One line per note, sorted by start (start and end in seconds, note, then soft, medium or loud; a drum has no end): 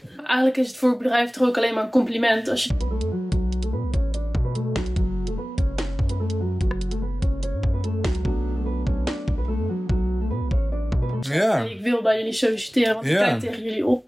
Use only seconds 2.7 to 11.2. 2.70 3.03 B1 loud
2.70 kick loud
2.80 2.90 B3 medium
2.80 2.90 B4 medium
2.80 closed hi-hat medium
2.91 3.10 A3 medium
2.91 3.10 A4 medium
3.01 3.11 F#2 loud
3.01 closed hi-hat medium
3.12 3.31 F#3 medium
3.12 3.30 F#4 medium
3.31 3.75 B1 loud
3.31 3.61 F#3 medium
3.31 3.61 F#4 loud
3.31 kick loud
3.31 closed hi-hat medium
3.52 closed hi-hat medium
3.63 3.73 A3 medium
3.63 3.72 A4 medium
3.63 closed hi-hat medium
3.73 3.85 B2 loud
3.73 3.92 B3 medium
3.73 3.92 B4 medium
3.83 3.93 B1 loud
3.94 4.33 A1 loud
3.94 4.13 C#4 medium
3.94 4.13 C#5 medium
3.94 kick medium
3.94 closed hi-hat medium
4.14 4.44 D4 medium
4.14 4.43 D5 medium
4.14 closed hi-hat medium
4.35 4.74 B2 loud
4.35 kick medium
4.45 4.55 B3 medium
4.45 4.54 B4 medium
4.55 4.74 A3 medium
4.55 4.74 A4 medium
4.55 closed hi-hat medium
4.76 4.96 B1 loud
4.76 4.95 F#3 medium
4.76 4.95 F#4 medium
4.76 kick loud
4.76 snare loud
4.86 closed hi-hat medium
4.96 5.29 F#1 loud
4.96 5.26 F#3 medium
4.96 5.26 F#4 loud
4.96 kick loud
4.96 closed hi-hat medium
5.27 5.37 E1 loud
5.27 5.37 A3 medium
5.27 5.37 A4 medium
5.27 closed hi-hat medium
5.38 5.57 B3 medium
5.38 5.56 B4 medium
5.58 5.97 F#1 loud
5.58 5.77 C#4 medium
5.58 5.77 C#5 medium
5.58 kick medium
5.58 closed hi-hat medium
5.78 6.08 C#4 medium
5.78 6.08 C#5 medium
5.78 snare loud
5.78 closed hi-hat medium
5.99 6.58 F#2 loud
5.99 kick medium
6.09 6.19 B3 medium
6.09 6.19 B4 medium
6.09 closed hi-hat medium
6.20 6.39 A3 medium
6.20 6.39 A4 medium
6.30 closed hi-hat medium
6.40 6.60 F#3 medium
6.40 6.59 F#4 medium
6.61 7.20 F#1 loud
6.61 6.90 F#3 medium
6.61 6.90 F#4 medium
6.61 kick loud
6.61 closed hi-hat medium
6.71 cross-stick medium
6.81 closed hi-hat medium
6.91 7.01 A3 medium
6.91 7.01 A4 medium
6.91 closed hi-hat medium
7.02 7.21 B3 medium
7.02 7.21 B4 medium
7.22 7.55 F#1 loud
7.22 7.42 C#4 medium
7.22 7.41 C#5 medium
7.22 kick medium
7.22 closed hi-hat medium
7.43 7.72 C#4 medium
7.43 7.72 C#5 medium
7.43 closed hi-hat loud
7.53 7.63 A2 loud
7.63 8.03 F#2 loud
7.63 kick medium
7.74 7.83 B3 medium
7.74 7.83 B4 medium
7.84 8.03 A3 medium
7.84 8.03 A4 medium
7.84 closed hi-hat medium
8.04 8.24 C#2 loud
8.04 8.23 F#3 medium
8.04 8.23 F#4 medium
8.04 kick loud
8.04 snare loud
8.04 open hi-hat medium
8.15 closed hi-hat medium
8.23 8.84 B1 loud
8.23 11.23 F#3 medium
8.23 8.54 F#3 medium
8.23 11.23 A3 medium
8.23 11.23 B3 medium
8.23 8.54 F#4 loud
8.23 kick loud
8.27 11.23 D4 medium
8.56 8.66 A3 medium
8.56 8.65 A4 medium
8.66 8.85 B3 medium
8.66 8.85 B4 medium
8.86 9.06 B1 loud
8.86 9.06 C#4 medium
8.86 9.05 C#5 medium
8.86 kick loud
9.07 9.37 D4 medium
9.07 9.36 D5 medium
9.07 snare loud
9.28 9.60 B1 loud
9.28 kick medium
9.38 9.48 B3 medium
9.38 9.47 B4 medium
9.48 9.68 A3 medium
9.48 9.67 A4 medium
9.59 9.68 F#2 loud
9.69 9.88 F#3 medium
9.69 9.88 F#4 medium
9.89 10.32 B1 loud
9.89 10.19 F#3 medium
9.89 10.18 F#4 loud
9.89 kick loud
10.21 10.30 A3 medium
10.21 10.30 A4 medium
10.30 10.42 B2 loud
10.30 10.50 B3 medium
10.30 10.49 B4 medium
10.41 10.51 B1 loud
10.51 10.91 A1 loud
10.51 10.71 C#4 medium
10.51 10.70 C#5 medium
10.51 kick medium
10.72 11.01 D4 medium
10.72 11.01 D5 medium
10.92 11.23 B2 loud
10.92 kick loud
11.02 11.12 B3 medium
11.02 11.12 B4 medium
11.13 11.23 A3 medium
11.13 11.23 A4 medium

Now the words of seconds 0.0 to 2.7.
Maar eigenlijk is het voor het bedrijf toch ook alleen maar een compliment als je